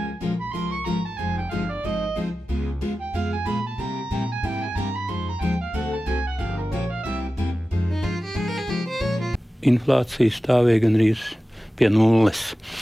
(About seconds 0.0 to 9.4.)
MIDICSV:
0, 0, Header, 1, 6, 480
1, 0, Start_track
1, 0, Key_signature, -4, "minor"
1, 0, Tempo, 325910
1, 1750, Time_signature, 4, 2, 24, 8
1, 13777, End_track
2, 0, Start_track
2, 0, Title_t, "Harmonica"
2, 0, Program_c, 0, 22
2, 0, Note_on_c, 0, 80, 100
2, 312, Note_off_c, 0, 80, 0
2, 578, Note_on_c, 0, 83, 106
2, 772, Note_on_c, 0, 84, 116
2, 794, Note_off_c, 0, 83, 0
2, 1044, Note_off_c, 0, 84, 0
2, 1053, Note_on_c, 0, 85, 118
2, 1255, Note_on_c, 0, 82, 100
2, 1277, Note_off_c, 0, 85, 0
2, 1542, Note_off_c, 0, 82, 0
2, 1551, Note_on_c, 0, 81, 117
2, 1741, Note_on_c, 0, 80, 103
2, 1763, Note_off_c, 0, 81, 0
2, 2021, Note_off_c, 0, 80, 0
2, 2030, Note_on_c, 0, 79, 90
2, 2221, Note_on_c, 0, 77, 85
2, 2243, Note_off_c, 0, 79, 0
2, 2523, Note_on_c, 0, 74, 101
2, 2545, Note_off_c, 0, 77, 0
2, 2727, Note_on_c, 0, 75, 100
2, 2749, Note_off_c, 0, 74, 0
2, 3198, Note_off_c, 0, 75, 0
2, 4435, Note_on_c, 0, 79, 94
2, 4649, Note_on_c, 0, 77, 93
2, 4671, Note_off_c, 0, 79, 0
2, 4893, Note_off_c, 0, 77, 0
2, 4901, Note_on_c, 0, 80, 92
2, 5110, Note_on_c, 0, 83, 103
2, 5132, Note_off_c, 0, 80, 0
2, 5390, Note_off_c, 0, 83, 0
2, 5399, Note_on_c, 0, 81, 105
2, 5601, Note_on_c, 0, 82, 96
2, 5624, Note_off_c, 0, 81, 0
2, 6354, Note_off_c, 0, 82, 0
2, 6362, Note_on_c, 0, 80, 103
2, 6558, Note_on_c, 0, 79, 104
2, 6580, Note_off_c, 0, 80, 0
2, 6831, Note_on_c, 0, 80, 105
2, 6853, Note_off_c, 0, 79, 0
2, 7020, Note_on_c, 0, 82, 102
2, 7042, Note_off_c, 0, 80, 0
2, 7312, Note_on_c, 0, 83, 107
2, 7334, Note_off_c, 0, 82, 0
2, 7502, Note_on_c, 0, 84, 107
2, 7524, Note_off_c, 0, 83, 0
2, 7781, Note_off_c, 0, 84, 0
2, 7790, Note_on_c, 0, 82, 91
2, 7960, Note_on_c, 0, 79, 97
2, 7982, Note_off_c, 0, 82, 0
2, 8259, Note_off_c, 0, 79, 0
2, 8267, Note_on_c, 0, 77, 96
2, 8466, Note_on_c, 0, 78, 105
2, 8488, Note_off_c, 0, 77, 0
2, 8728, Note_off_c, 0, 78, 0
2, 8737, Note_on_c, 0, 81, 112
2, 8952, Note_on_c, 0, 80, 98
2, 8974, Note_off_c, 0, 81, 0
2, 9227, Note_off_c, 0, 80, 0
2, 9236, Note_on_c, 0, 78, 97
2, 9425, Note_on_c, 0, 77, 92
2, 9447, Note_off_c, 0, 78, 0
2, 9680, Note_off_c, 0, 77, 0
2, 9689, Note_on_c, 0, 70, 72
2, 9901, Note_on_c, 0, 73, 82
2, 9923, Note_off_c, 0, 70, 0
2, 10191, Note_on_c, 0, 77, 120
2, 10214, Note_off_c, 0, 73, 0
2, 10356, Note_off_c, 0, 77, 0
2, 10365, Note_on_c, 0, 76, 115
2, 10544, Note_off_c, 0, 76, 0
2, 13777, End_track
3, 0, Start_track
3, 0, Title_t, "Violin"
3, 0, Program_c, 1, 40
3, 11649, Note_on_c, 1, 63, 85
3, 11841, Note_on_c, 1, 65, 84
3, 11863, Note_off_c, 1, 63, 0
3, 12123, Note_off_c, 1, 65, 0
3, 12136, Note_on_c, 1, 67, 83
3, 12313, Note_on_c, 1, 68, 84
3, 12335, Note_off_c, 1, 67, 0
3, 12489, Note_on_c, 1, 70, 103
3, 12511, Note_off_c, 1, 68, 0
3, 12631, Note_on_c, 1, 68, 88
3, 12653, Note_off_c, 1, 70, 0
3, 12809, Note_on_c, 1, 67, 80
3, 12831, Note_off_c, 1, 68, 0
3, 13072, Note_off_c, 1, 67, 0
3, 13081, Note_on_c, 1, 72, 93
3, 13274, Note_on_c, 1, 73, 98
3, 13297, Note_off_c, 1, 72, 0
3, 13557, Note_off_c, 1, 73, 0
3, 13566, Note_on_c, 1, 65, 71
3, 13777, Note_off_c, 1, 65, 0
3, 13777, End_track
4, 0, Start_track
4, 0, Title_t, "Steel-string acoustic guitar"
4, 0, Program_c, 2, 25
4, 1761, Note_on_c, 2, 60, 80
4, 1770, Note_on_c, 2, 68, 69
4, 2054, Note_off_c, 2, 60, 0
4, 2058, Note_off_c, 2, 68, 0
4, 2253, Note_on_c, 2, 60, 80
4, 2257, Note_on_c, 2, 68, 83
4, 2401, Note_off_c, 2, 60, 0
4, 2403, Note_off_c, 2, 68, 0
4, 2719, Note_on_c, 2, 60, 89
4, 2726, Note_on_c, 2, 68, 89
4, 3012, Note_off_c, 2, 60, 0
4, 3016, Note_off_c, 2, 68, 0
4, 3198, Note_on_c, 2, 60, 93
4, 3212, Note_on_c, 2, 68, 84
4, 3353, Note_off_c, 2, 60, 0
4, 3360, Note_off_c, 2, 68, 0
4, 7489, Note_on_c, 2, 60, 71
4, 7499, Note_on_c, 2, 68, 79
4, 7794, Note_off_c, 2, 60, 0
4, 7799, Note_off_c, 2, 68, 0
4, 7990, Note_on_c, 2, 60, 88
4, 7994, Note_on_c, 2, 68, 99
4, 8147, Note_off_c, 2, 60, 0
4, 8149, Note_off_c, 2, 68, 0
4, 11357, Note_on_c, 2, 68, 79
4, 11360, Note_on_c, 2, 60, 72
4, 11649, Note_off_c, 2, 68, 0
4, 11650, Note_off_c, 2, 60, 0
4, 11823, Note_on_c, 2, 60, 97
4, 11839, Note_on_c, 2, 68, 86
4, 11984, Note_off_c, 2, 60, 0
4, 11992, Note_off_c, 2, 68, 0
4, 12292, Note_on_c, 2, 60, 94
4, 12296, Note_on_c, 2, 68, 90
4, 12597, Note_off_c, 2, 60, 0
4, 12599, Note_off_c, 2, 68, 0
4, 12772, Note_on_c, 2, 60, 80
4, 12783, Note_on_c, 2, 68, 88
4, 12939, Note_off_c, 2, 60, 0
4, 12945, Note_off_c, 2, 68, 0
4, 13777, End_track
5, 0, Start_track
5, 0, Title_t, "Steel-string acoustic guitar"
5, 0, Program_c, 3, 25
5, 316, Note_on_c, 3, 53, 95
5, 316, Note_on_c, 3, 61, 101
5, 325, Note_on_c, 3, 56, 93
5, 329, Note_on_c, 3, 70, 97
5, 332, Note_on_c, 3, 65, 109
5, 473, Note_off_c, 3, 53, 0
5, 474, Note_off_c, 3, 61, 0
5, 478, Note_off_c, 3, 56, 0
5, 480, Note_off_c, 3, 70, 0
5, 481, Note_off_c, 3, 65, 0
5, 781, Note_on_c, 3, 53, 69
5, 782, Note_on_c, 3, 56, 66
5, 787, Note_on_c, 3, 65, 88
5, 788, Note_on_c, 3, 61, 74
5, 798, Note_on_c, 3, 70, 72
5, 1084, Note_off_c, 3, 53, 0
5, 1084, Note_off_c, 3, 56, 0
5, 1087, Note_off_c, 3, 65, 0
5, 1088, Note_off_c, 3, 61, 0
5, 1093, Note_off_c, 3, 70, 0
5, 1258, Note_on_c, 3, 53, 90
5, 1262, Note_on_c, 3, 56, 85
5, 1266, Note_on_c, 3, 61, 90
5, 1270, Note_on_c, 3, 65, 103
5, 1272, Note_on_c, 3, 70, 99
5, 1424, Note_off_c, 3, 53, 0
5, 1426, Note_off_c, 3, 56, 0
5, 1428, Note_off_c, 3, 61, 0
5, 1430, Note_off_c, 3, 65, 0
5, 1431, Note_off_c, 3, 70, 0
5, 1738, Note_on_c, 3, 63, 74
5, 1741, Note_on_c, 3, 53, 70
5, 1746, Note_on_c, 3, 56, 67
5, 1746, Note_on_c, 3, 65, 73
5, 1754, Note_on_c, 3, 72, 69
5, 2042, Note_off_c, 3, 63, 0
5, 2044, Note_off_c, 3, 53, 0
5, 2046, Note_off_c, 3, 56, 0
5, 2046, Note_off_c, 3, 65, 0
5, 2050, Note_off_c, 3, 72, 0
5, 2219, Note_on_c, 3, 53, 90
5, 2226, Note_on_c, 3, 56, 101
5, 2229, Note_on_c, 3, 72, 100
5, 2230, Note_on_c, 3, 65, 103
5, 2232, Note_on_c, 3, 63, 98
5, 2385, Note_off_c, 3, 53, 0
5, 2388, Note_off_c, 3, 56, 0
5, 2389, Note_off_c, 3, 72, 0
5, 2390, Note_off_c, 3, 65, 0
5, 2391, Note_off_c, 3, 63, 0
5, 2699, Note_on_c, 3, 53, 68
5, 2703, Note_on_c, 3, 63, 80
5, 2705, Note_on_c, 3, 56, 80
5, 2715, Note_on_c, 3, 65, 78
5, 2716, Note_on_c, 3, 72, 74
5, 3002, Note_off_c, 3, 53, 0
5, 3005, Note_off_c, 3, 56, 0
5, 3005, Note_off_c, 3, 63, 0
5, 3010, Note_off_c, 3, 65, 0
5, 3011, Note_off_c, 3, 72, 0
5, 3172, Note_on_c, 3, 56, 89
5, 3173, Note_on_c, 3, 53, 83
5, 3181, Note_on_c, 3, 65, 89
5, 3186, Note_on_c, 3, 63, 81
5, 3192, Note_on_c, 3, 72, 95
5, 3340, Note_off_c, 3, 56, 0
5, 3341, Note_off_c, 3, 53, 0
5, 3345, Note_off_c, 3, 65, 0
5, 3347, Note_off_c, 3, 63, 0
5, 3351, Note_off_c, 3, 72, 0
5, 3655, Note_on_c, 3, 49, 67
5, 3668, Note_on_c, 3, 56, 63
5, 3669, Note_on_c, 3, 59, 67
5, 3672, Note_on_c, 3, 68, 80
5, 3674, Note_on_c, 3, 65, 72
5, 3960, Note_off_c, 3, 49, 0
5, 3966, Note_off_c, 3, 56, 0
5, 3967, Note_off_c, 3, 59, 0
5, 3968, Note_off_c, 3, 68, 0
5, 3969, Note_off_c, 3, 65, 0
5, 4141, Note_on_c, 3, 49, 96
5, 4141, Note_on_c, 3, 56, 94
5, 4145, Note_on_c, 3, 59, 94
5, 4150, Note_on_c, 3, 65, 112
5, 4153, Note_on_c, 3, 68, 104
5, 4304, Note_off_c, 3, 49, 0
5, 4305, Note_off_c, 3, 56, 0
5, 4307, Note_off_c, 3, 59, 0
5, 4309, Note_off_c, 3, 65, 0
5, 4311, Note_off_c, 3, 68, 0
5, 4616, Note_on_c, 3, 49, 74
5, 4617, Note_on_c, 3, 56, 78
5, 4625, Note_on_c, 3, 59, 77
5, 4627, Note_on_c, 3, 65, 69
5, 4631, Note_on_c, 3, 68, 68
5, 4920, Note_off_c, 3, 49, 0
5, 4920, Note_off_c, 3, 56, 0
5, 4924, Note_off_c, 3, 59, 0
5, 4925, Note_off_c, 3, 65, 0
5, 4927, Note_off_c, 3, 68, 0
5, 5090, Note_on_c, 3, 49, 89
5, 5098, Note_on_c, 3, 59, 88
5, 5100, Note_on_c, 3, 65, 91
5, 5100, Note_on_c, 3, 68, 89
5, 5101, Note_on_c, 3, 56, 90
5, 5258, Note_off_c, 3, 49, 0
5, 5262, Note_off_c, 3, 59, 0
5, 5263, Note_off_c, 3, 68, 0
5, 5264, Note_off_c, 3, 56, 0
5, 5264, Note_off_c, 3, 65, 0
5, 5587, Note_on_c, 3, 55, 72
5, 5594, Note_on_c, 3, 48, 81
5, 5600, Note_on_c, 3, 58, 65
5, 5600, Note_on_c, 3, 64, 76
5, 5605, Note_on_c, 3, 67, 76
5, 5885, Note_off_c, 3, 55, 0
5, 5888, Note_off_c, 3, 48, 0
5, 5891, Note_off_c, 3, 58, 0
5, 5891, Note_off_c, 3, 64, 0
5, 5894, Note_off_c, 3, 67, 0
5, 6061, Note_on_c, 3, 48, 105
5, 6066, Note_on_c, 3, 55, 103
5, 6073, Note_on_c, 3, 64, 102
5, 6073, Note_on_c, 3, 67, 100
5, 6074, Note_on_c, 3, 58, 101
5, 6223, Note_off_c, 3, 48, 0
5, 6226, Note_off_c, 3, 55, 0
5, 6229, Note_off_c, 3, 67, 0
5, 6230, Note_off_c, 3, 58, 0
5, 6230, Note_off_c, 3, 64, 0
5, 6533, Note_on_c, 3, 48, 69
5, 6536, Note_on_c, 3, 55, 78
5, 6542, Note_on_c, 3, 64, 72
5, 6545, Note_on_c, 3, 58, 84
5, 6545, Note_on_c, 3, 67, 69
5, 6837, Note_off_c, 3, 48, 0
5, 6839, Note_off_c, 3, 55, 0
5, 6842, Note_off_c, 3, 64, 0
5, 6843, Note_off_c, 3, 58, 0
5, 6843, Note_off_c, 3, 67, 0
5, 7014, Note_on_c, 3, 48, 91
5, 7022, Note_on_c, 3, 55, 93
5, 7024, Note_on_c, 3, 58, 96
5, 7026, Note_on_c, 3, 64, 98
5, 7029, Note_on_c, 3, 67, 110
5, 7179, Note_off_c, 3, 48, 0
5, 7183, Note_off_c, 3, 55, 0
5, 7184, Note_off_c, 3, 58, 0
5, 7185, Note_off_c, 3, 64, 0
5, 7187, Note_off_c, 3, 67, 0
5, 7482, Note_on_c, 3, 53, 73
5, 7490, Note_on_c, 3, 56, 70
5, 7495, Note_on_c, 3, 72, 78
5, 7496, Note_on_c, 3, 63, 81
5, 7496, Note_on_c, 3, 65, 73
5, 7791, Note_off_c, 3, 53, 0
5, 7795, Note_off_c, 3, 56, 0
5, 7798, Note_off_c, 3, 63, 0
5, 7798, Note_off_c, 3, 65, 0
5, 7798, Note_off_c, 3, 72, 0
5, 7973, Note_on_c, 3, 53, 94
5, 7973, Note_on_c, 3, 56, 93
5, 7982, Note_on_c, 3, 63, 88
5, 7984, Note_on_c, 3, 72, 112
5, 7985, Note_on_c, 3, 65, 109
5, 8138, Note_off_c, 3, 53, 0
5, 8138, Note_off_c, 3, 56, 0
5, 8143, Note_off_c, 3, 63, 0
5, 8144, Note_off_c, 3, 65, 0
5, 8144, Note_off_c, 3, 72, 0
5, 8453, Note_on_c, 3, 60, 66
5, 8455, Note_on_c, 3, 50, 77
5, 8455, Note_on_c, 3, 57, 81
5, 8469, Note_on_c, 3, 66, 74
5, 8471, Note_on_c, 3, 69, 86
5, 8756, Note_off_c, 3, 60, 0
5, 8757, Note_off_c, 3, 50, 0
5, 8757, Note_off_c, 3, 57, 0
5, 8764, Note_off_c, 3, 66, 0
5, 8765, Note_off_c, 3, 69, 0
5, 8925, Note_on_c, 3, 50, 78
5, 8925, Note_on_c, 3, 60, 93
5, 8926, Note_on_c, 3, 57, 94
5, 8931, Note_on_c, 3, 66, 96
5, 8936, Note_on_c, 3, 69, 107
5, 9094, Note_off_c, 3, 50, 0
5, 9094, Note_off_c, 3, 60, 0
5, 9095, Note_off_c, 3, 57, 0
5, 9097, Note_off_c, 3, 66, 0
5, 9100, Note_off_c, 3, 69, 0
5, 9403, Note_on_c, 3, 49, 72
5, 9407, Note_on_c, 3, 58, 74
5, 9413, Note_on_c, 3, 65, 82
5, 9416, Note_on_c, 3, 67, 81
5, 9418, Note_on_c, 3, 53, 77
5, 9711, Note_off_c, 3, 49, 0
5, 9713, Note_off_c, 3, 58, 0
5, 9716, Note_off_c, 3, 65, 0
5, 9718, Note_off_c, 3, 53, 0
5, 9718, Note_off_c, 3, 67, 0
5, 9898, Note_on_c, 3, 49, 98
5, 9898, Note_on_c, 3, 53, 90
5, 9901, Note_on_c, 3, 58, 97
5, 9910, Note_on_c, 3, 65, 114
5, 9912, Note_on_c, 3, 67, 107
5, 10061, Note_off_c, 3, 49, 0
5, 10061, Note_off_c, 3, 53, 0
5, 10062, Note_off_c, 3, 58, 0
5, 10066, Note_off_c, 3, 65, 0
5, 10068, Note_off_c, 3, 67, 0
5, 10387, Note_on_c, 3, 48, 73
5, 10388, Note_on_c, 3, 64, 77
5, 10389, Note_on_c, 3, 55, 67
5, 10393, Note_on_c, 3, 58, 70
5, 10398, Note_on_c, 3, 67, 86
5, 10683, Note_off_c, 3, 48, 0
5, 10683, Note_off_c, 3, 64, 0
5, 10684, Note_off_c, 3, 55, 0
5, 10686, Note_off_c, 3, 58, 0
5, 10689, Note_off_c, 3, 67, 0
5, 10871, Note_on_c, 3, 58, 111
5, 10872, Note_on_c, 3, 48, 96
5, 10875, Note_on_c, 3, 55, 96
5, 10880, Note_on_c, 3, 64, 107
5, 10890, Note_on_c, 3, 67, 97
5, 11027, Note_off_c, 3, 58, 0
5, 11028, Note_off_c, 3, 48, 0
5, 11029, Note_off_c, 3, 55, 0
5, 11032, Note_off_c, 3, 64, 0
5, 11036, Note_off_c, 3, 67, 0
5, 11360, Note_on_c, 3, 53, 66
5, 11363, Note_on_c, 3, 56, 68
5, 11371, Note_on_c, 3, 65, 79
5, 11374, Note_on_c, 3, 72, 81
5, 11375, Note_on_c, 3, 63, 72
5, 11650, Note_off_c, 3, 53, 0
5, 11652, Note_off_c, 3, 56, 0
5, 11656, Note_off_c, 3, 65, 0
5, 11657, Note_off_c, 3, 72, 0
5, 11658, Note_off_c, 3, 63, 0
5, 11815, Note_on_c, 3, 53, 77
5, 11816, Note_on_c, 3, 56, 86
5, 11821, Note_on_c, 3, 65, 95
5, 11822, Note_on_c, 3, 63, 101
5, 11825, Note_on_c, 3, 72, 106
5, 11980, Note_off_c, 3, 53, 0
5, 11980, Note_off_c, 3, 56, 0
5, 11983, Note_off_c, 3, 63, 0
5, 11983, Note_off_c, 3, 65, 0
5, 11985, Note_off_c, 3, 72, 0
5, 12296, Note_on_c, 3, 53, 69
5, 12307, Note_on_c, 3, 56, 73
5, 12308, Note_on_c, 3, 63, 77
5, 12312, Note_on_c, 3, 65, 74
5, 12316, Note_on_c, 3, 72, 68
5, 12600, Note_off_c, 3, 53, 0
5, 12605, Note_off_c, 3, 56, 0
5, 12605, Note_off_c, 3, 63, 0
5, 12607, Note_off_c, 3, 65, 0
5, 12610, Note_off_c, 3, 72, 0
5, 12792, Note_on_c, 3, 53, 81
5, 12792, Note_on_c, 3, 56, 87
5, 12794, Note_on_c, 3, 63, 100
5, 12801, Note_on_c, 3, 65, 102
5, 12804, Note_on_c, 3, 72, 92
5, 12949, Note_off_c, 3, 53, 0
5, 12950, Note_off_c, 3, 56, 0
5, 12950, Note_off_c, 3, 63, 0
5, 12954, Note_off_c, 3, 65, 0
5, 12955, Note_off_c, 3, 72, 0
5, 13263, Note_on_c, 3, 56, 74
5, 13265, Note_on_c, 3, 61, 66
5, 13267, Note_on_c, 3, 53, 72
5, 13268, Note_on_c, 3, 65, 75
5, 13277, Note_on_c, 3, 70, 76
5, 13564, Note_off_c, 3, 56, 0
5, 13566, Note_off_c, 3, 53, 0
5, 13566, Note_off_c, 3, 61, 0
5, 13567, Note_off_c, 3, 65, 0
5, 13571, Note_off_c, 3, 70, 0
5, 13777, End_track
6, 0, Start_track
6, 0, Title_t, "Upright bass"
6, 0, Program_c, 4, 32
6, 0, Note_on_c, 4, 37, 94
6, 288, Note_off_c, 4, 37, 0
6, 302, Note_on_c, 4, 34, 98
6, 771, Note_off_c, 4, 34, 0
6, 787, Note_on_c, 4, 36, 86
6, 1254, Note_off_c, 4, 36, 0
6, 1288, Note_on_c, 4, 32, 96
6, 1745, Note_off_c, 4, 32, 0
6, 1756, Note_on_c, 4, 29, 93
6, 2218, Note_off_c, 4, 29, 0
6, 2241, Note_on_c, 4, 31, 96
6, 2701, Note_off_c, 4, 31, 0
6, 2714, Note_on_c, 4, 32, 80
6, 3177, Note_off_c, 4, 32, 0
6, 3188, Note_on_c, 4, 36, 96
6, 3654, Note_off_c, 4, 36, 0
6, 3666, Note_on_c, 4, 37, 96
6, 4132, Note_off_c, 4, 37, 0
6, 4140, Note_on_c, 4, 39, 103
6, 4609, Note_off_c, 4, 39, 0
6, 4616, Note_on_c, 4, 41, 89
6, 5080, Note_off_c, 4, 41, 0
6, 5089, Note_on_c, 4, 46, 109
6, 5563, Note_off_c, 4, 46, 0
6, 5569, Note_on_c, 4, 48, 99
6, 6043, Note_off_c, 4, 48, 0
6, 6054, Note_on_c, 4, 46, 95
6, 6514, Note_off_c, 4, 46, 0
6, 6523, Note_on_c, 4, 44, 99
6, 6999, Note_off_c, 4, 44, 0
6, 7006, Note_on_c, 4, 43, 106
6, 7480, Note_off_c, 4, 43, 0
6, 7494, Note_on_c, 4, 41, 104
6, 7954, Note_off_c, 4, 41, 0
6, 7963, Note_on_c, 4, 39, 98
6, 8434, Note_off_c, 4, 39, 0
6, 8443, Note_on_c, 4, 38, 98
6, 8918, Note_off_c, 4, 38, 0
6, 8929, Note_on_c, 4, 36, 103
6, 9397, Note_off_c, 4, 36, 0
6, 9406, Note_on_c, 4, 31, 109
6, 9879, Note_off_c, 4, 31, 0
6, 9892, Note_on_c, 4, 34, 113
6, 10362, Note_off_c, 4, 34, 0
6, 10377, Note_on_c, 4, 36, 98
6, 10846, Note_off_c, 4, 36, 0
6, 10858, Note_on_c, 4, 40, 110
6, 11326, Note_off_c, 4, 40, 0
6, 11357, Note_on_c, 4, 41, 102
6, 11817, Note_off_c, 4, 41, 0
6, 11837, Note_on_c, 4, 43, 99
6, 12297, Note_off_c, 4, 43, 0
6, 12304, Note_on_c, 4, 44, 90
6, 12767, Note_off_c, 4, 44, 0
6, 12775, Note_on_c, 4, 48, 96
6, 13247, Note_off_c, 4, 48, 0
6, 13266, Note_on_c, 4, 46, 103
6, 13734, Note_off_c, 4, 46, 0
6, 13777, End_track
0, 0, End_of_file